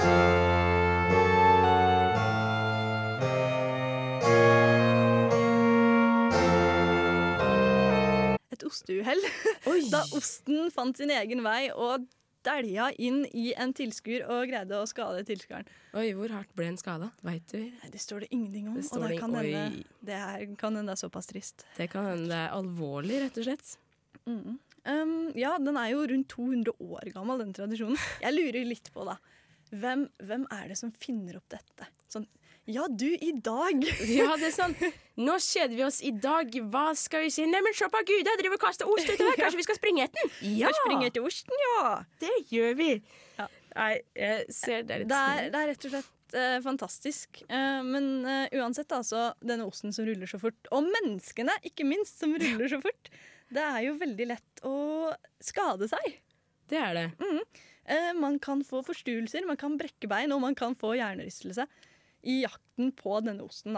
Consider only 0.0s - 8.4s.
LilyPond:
<<
  \new Staff \with { instrumentName = "Violin" } { \time 4/4 \key f \phrygian \tempo 4 = 57 f''4 a''8 ges''8 f''4 ees''8 ees''8 | ees''4 des''4 f''4 ees''4 | }
  \new Staff \with { instrumentName = "Trumpet" } { \time 4/4 \key f \phrygian a'2. r4 | des''8 c''8 bes'4 a'8 a'8 c''8 a'8 | }
  \new Staff \with { instrumentName = "Harpsichord" } { \time 4/4 \key f \phrygian <c' f'>1 | <bes des' f'>2 <c' ees' f'>2 | }
  \new Staff \with { instrumentName = "Harpsichord" } { \clef bass \time 4/4 \key f \phrygian f,4 ges,4 a,4 c4 | bes,4 bes4 f,4 c,4 | }
  \new Staff \with { instrumentName = "Cello" } { \clef bass \time 4/4 \key f \phrygian f,4 ges,4 a,4 c4 | bes,4 bes4 f,4 c,4 | }
>>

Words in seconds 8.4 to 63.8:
et osteuhell. Da osten fant sin egen vei og dælja inn i en tilskuer og greide å skade tilskueren. Oi, hvor hardt ble den skada? Veit du? Nei, Det står det ingenting om. Det og det kan hende det er, kan hende er såpass trist. Det kan hende det er alvorlig, rett og slett. Mm. Um, ja, den er jo rundt 200 år gammel, den tradisjonen. Jeg lurer litt på, da. Hvem, hvem er det som finner opp dette? Sånn Ja, du, i dag! Ja, det er sånn. Nå kjeder vi oss i dag. Hva skal vi si? Neimen, se på Gud, jeg driver og kaster ost utover. Kanskje vi skal springe etter den? Ja! springe etter osten, ja! Det gjør vi. Nei, jeg ser det er litt Det er, det er rett og slett eh, fantastisk. Eh, men eh, uansett, altså, denne osten som ruller så fort, og menneskene, ikke minst, som ruller så fort, det er jo veldig lett å skade seg. Det er det. Mm. Man kan få forstuelser, man kan brekke bein, og man kan få hjernerystelse i jakten på denne osten.